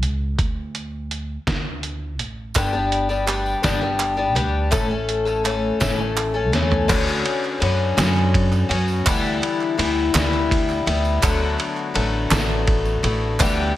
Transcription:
0.02 C#2, closed hi-hat
0.39 D2, kick, closed hi-hat
0.75 closed hi-hat
1.11 closed hi-hat
1.47 D2, kick, snare, closed hi-hat
1.83 closed hi-hat
2.19 A1, closed hi-hat
2.54 G1 G2 D3 G3 B3 D4 G4, kick, clap, closed hi-hat, tambourine
2.73 G3 B3 D4 G4
2.92 closed hi-hat
3.09 G3 B3 D4 G4, tambourine
3.27 G3 B3 D4 G4, clap, closed hi-hat, tambourine
3.46 tambourine
3.63 G1 G2 D3 G3 B3 D4 G4, kick, snare, closed hi-hat, tambourine
3.81 G3 B3 D4 G4
4.00 clap, closed hi-hat
4.17 G3 B3 D4 G4
4.35 D2 G3 B3 D4 G4, clap, closed hi-hat
4.71 A1 A2 E3 A3 C#4 A4, kick, clap, closed hi-hat, tambourine
4.90 A3 C#4 A4
5.09 closed hi-hat
5.25 A3 C#4 A4, clap, tambourine
5.44 E3 A3 C#4 A4, clap, closed hi-hat, tambourine
5.80 A1 A2 E3 A3 C#4 A4, kick, snare, clap, closed hi-hat, tambourine
5.98 A3 C#4 A4
6.17 clap, closed hi-hat
6.34 A3 C#4 A4
6.52 E2 E3 A3 C#4 A4, snare, clap, closed hi-hat
6.72 clap, floor tom
6.88 D2 D3 B3 C#4 F#4, kick, clap, crash, ride, tambourine
7.07 tambourine
7.26 clap, ride
7.45 clap
7.60 F#2 D3 B3 C#4 F#4, ride
7.97 F#2 D3 B3 C#4 F#4, snare, clap, ride, tambourine
8.17 clap
8.34 kick, ride
8.52 clap, tambourine
8.69 F#2 B3 C#4 F#4, ride
8.88 tambourine
9.06 D2 D3 E3 G3 B3 E4, kick, clap, ride, tambourine
9.25 tambourine
9.43 clap, ride
9.61 clap
9.78 D2 E3 G3 B3 E4, ride
10.14 D2 D3 E3 G3 B3 E4, snare, clap, ride, tambourine
10.33 clap
10.51 kick, ride
10.69 clap, tambourine
10.86 D2 G3 B3 E4, ride
11.05 tambourine
11.22 D2 D3 F#3 A3 B3 F#4, kick, clap, ride, tambourine
11.59 clap, ride
11.77 clap
11.94 A1 F#3 A3 B3 F#4, ride
12.31 A1 D3 F#3 A3 B3 F#4, snare, clap, ride, tambourine
12.50 clap
12.67 kick, ride
12.85 tambourine
13.03 A1 A3 B3 F#4, ride
13.39 D2 D3 E3 G3 B3 G4, kick, clap, ride, tambourine

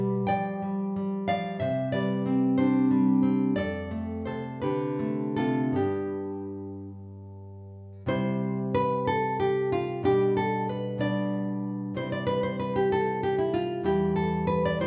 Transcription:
Already playing: B2 G3 G4 B4
0.27 F3 D5 G5
0.62 G3
0.96 G3
1.28 F3 D5 F5
1.60 C3 C5 E5
1.92 G3 B4 D5
2.26 C4
2.58 D4 G4 C5
2.91 G3
3.23 C4
3.56 F2 A4 D5
3.91 A3
4.25 C3 A4 C5
4.62 D3 G4 B4
4.99 A3
5.37 C3 F4 A4
5.71 G2 B3
5.76 D4 G4
8.06 C3 G3 E4 C5
8.75 B4
9.07 A4
9.40 G4
9.72 F4
10.03 B2 G3 D4 G4
10.37 A4
10.69 B4
10.98 B2 G3 D4 D5
11.94 C3 G3 E4 C5
12.12 D5
12.27 B4
12.43 C5
12.60 B4
12.76 G4
12.92 A4
13.23 G4
13.39 E4
13.54 F4
13.83 E2 G3 E4 G4
14.16 A4
14.47 B4
14.65 D5
14.79 E2 G3 E4 C5

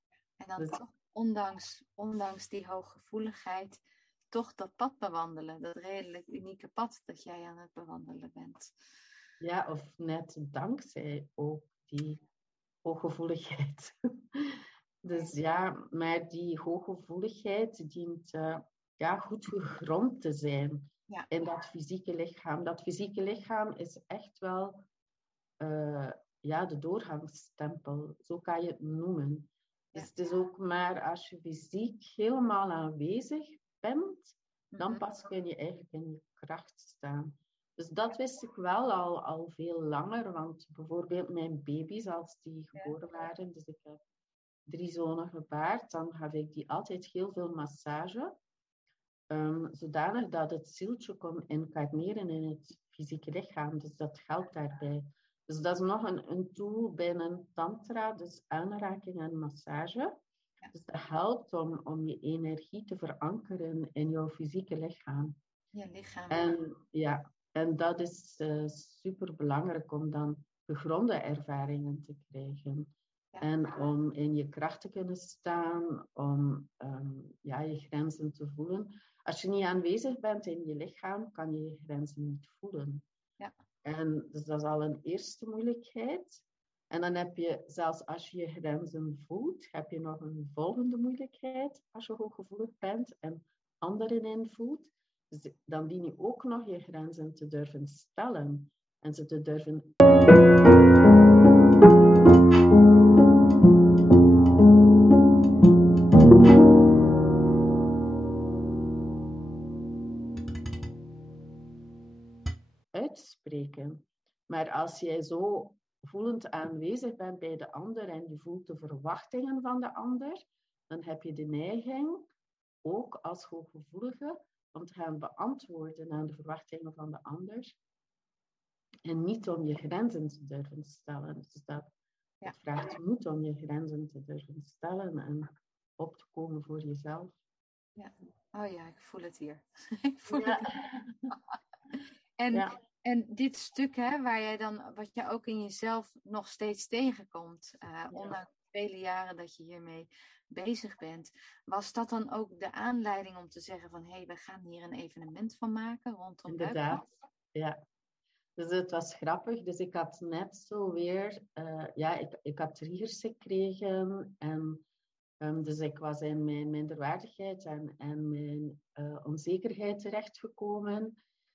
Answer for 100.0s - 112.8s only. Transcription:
Already playing: F2 F3 C#4 C#5 D#5
100.28 F3 B4
100.65 F2 A#4
101.04 G#3
101.44 C#4
101.82 F3 G#4
102.25 F2 F4
102.71 G#3
103.17 C#4
103.63 F3
104.10 F2
104.58 G#3
105.11 C#4
105.63 F3
106.13 D#2
106.22 A#2
106.31 F#3
106.40 A#3
106.48 C#4
106.57 D#4

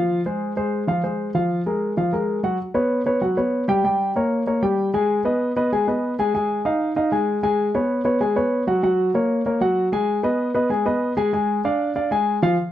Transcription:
Already playing: F3 F4 F5
0.26 G#3 G#4 C5
0.56 G#3 G#4 C5
0.87 F3 F4 F5
1.03 G#3 G#4 C5
1.35 F3 F4 F5
1.66 G#3 G#4 A#4
1.97 F3 F4 F5
2.13 G#3 G#4 A#4
2.43 F#3 F#4 F#5
2.74 B3 B4 C#5
3.06 B3 B4 C#5
3.21 F#3 F#4 F#5
3.37 B3 B4 C#5
3.68 G3 G4 G5
3.84 G3 G4 G5
4.16 A#3 A#4 C#5
4.47 A#3 A#4 C#5
4.62 G3 G4 G5
4.94 G#3 G#4 G#5
5.25 B3 B4 D#5
5.56 B3 B4 D#5
5.72 G#3 G#4 G#5
5.88 B3 B4 D#5
6.19 G#3 G#4 G#5
6.34 G#3 G#4 G#5
6.65 D#4 D#5 F5
6.96 D#4 D#5 F5
7.12 G#3 G#4 G#5
7.43 G#3 G#4 G#5
7.75 B3 B4 C#5
8.05 B3 B4 C#5
8.20 G#3 G#4 G#5
8.36 B3 B4 C#5
8.67 F#3 F#4 F#5
8.83 F#3 F#4 F#5
9.14 A#3 A#4 C#5
9.46 A#3 A#4 C#5
9.61 F#3 F#4 F#5
9.92 G#3 G#4 G#5
10.23 B3 B4 D#5
10.54 B3 B4 D#5
10.69 G#3 G#4 G#5
10.86 B3 B4 D#5
11.17 G#3 G#4 G#5
11.33 G#3 G#4 G#5
11.64 D4 D5 F5
11.95 D4 D5 F5
12.11 G#3 G#4 G#5
12.42 F3 F4 F5

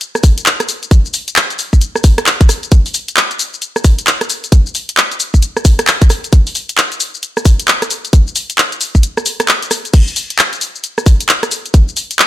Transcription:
0.01 closed hi-hat, shaker
0.15 cross-stick, shaker
0.24 kick, open hi-hat, shaker
0.38 closed hi-hat, shaker
0.46 clap, shaker
0.60 cross-stick, closed hi-hat, shaker
0.69 open hi-hat, shaker
0.83 closed hi-hat, shaker
0.91 kick, closed hi-hat, shaker
1.05 shaker
1.14 open hi-hat, shaker
1.28 closed hi-hat, shaker
1.36 clap, shaker
1.50 closed hi-hat, shaker
1.59 open hi-hat, shaker
1.73 kick, shaker
1.81 closed hi-hat, shaker
1.96 cross-stick, shaker
2.04 kick, open hi-hat, shaker
2.18 cross-stick, closed hi-hat, shaker
2.26 clap, open hi-hat, shaker
2.41 kick, closed hi-hat, shaker
2.49 cross-stick, open hi-hat, shaker
2.63 closed hi-hat, shaker
2.72 kick, closed hi-hat, shaker
2.86 open hi-hat, shaker
2.94 open hi-hat, shaker
3.08 closed hi-hat, shaker
3.17 clap, shaker
3.31 closed hi-hat, shaker
3.39 open hi-hat, shaker
3.53 shaker
3.62 closed hi-hat, shaker
3.76 cross-stick, shaker
3.84 kick, open hi-hat, shaker
3.99 closed hi-hat, shaker
4.07 clap, shaker
4.21 cross-stick, closed hi-hat, shaker
4.30 open hi-hat, shaker
4.44 closed hi-hat, shaker
4.52 kick, closed hi-hat, shaker
4.66 shaker
4.75 open hi-hat, shaker
4.89 closed hi-hat, shaker
4.97 clap, shaker
5.12 closed hi-hat, shaker
5.20 open hi-hat, shaker
5.34 kick, shaker
5.42 closed hi-hat, shaker
5.57 cross-stick, shaker
5.65 kick, open hi-hat, shaker
5.79 cross-stick, closed hi-hat, shaker
5.87 clap, open hi-hat, shaker
6.02 kick, closed hi-hat, shaker
6.10 cross-stick, open hi-hat, shaker
6.24 closed hi-hat, shaker
6.33 kick, closed hi-hat, shaker
6.47 open hi-hat, shaker
6.55 open hi-hat, shaker
6.69 closed hi-hat, shaker
6.78 clap, shaker
6.92 closed hi-hat, shaker
7.00 open hi-hat, shaker
7.14 shaker
7.23 closed hi-hat, shaker
7.37 cross-stick, shaker
7.45 kick, open hi-hat, shaker
7.60 closed hi-hat, shaker
7.68 clap, shaker
7.82 cross-stick, closed hi-hat, shaker
7.91 open hi-hat, shaker
8.05 closed hi-hat, shaker
8.13 kick, closed hi-hat, shaker
8.27 shaker
8.36 open hi-hat, shaker
8.50 closed hi-hat, shaker
8.58 clap, shaker
8.72 closed hi-hat, shaker
8.81 open hi-hat, shaker
8.95 kick, shaker
9.03 closed hi-hat, shaker
9.17 cross-stick, shaker
9.26 open hi-hat, shaker
9.40 cross-stick, closed hi-hat, shaker
9.48 clap, open hi-hat, shaker
9.62 closed hi-hat, shaker
9.71 cross-stick, open hi-hat, shaker
9.85 closed hi-hat, shaker
9.94 kick, closed hi-hat, crash, shaker
10.08 open hi-hat, shaker
10.16 open hi-hat, shaker
10.30 closed hi-hat, shaker
10.39 clap, shaker
10.53 closed hi-hat, shaker
10.61 open hi-hat, shaker
10.75 shaker
10.84 closed hi-hat, shaker
10.98 cross-stick, shaker
11.06 kick, open hi-hat, shaker
11.20 closed hi-hat, shaker
11.29 clap, shaker
11.43 cross-stick, closed hi-hat, shaker
11.51 open hi-hat, shaker
11.66 closed hi-hat, shaker
11.74 kick, closed hi-hat, shaker
11.88 shaker
11.97 open hi-hat, shaker
12.11 closed hi-hat, shaker
12.19 clap, shaker

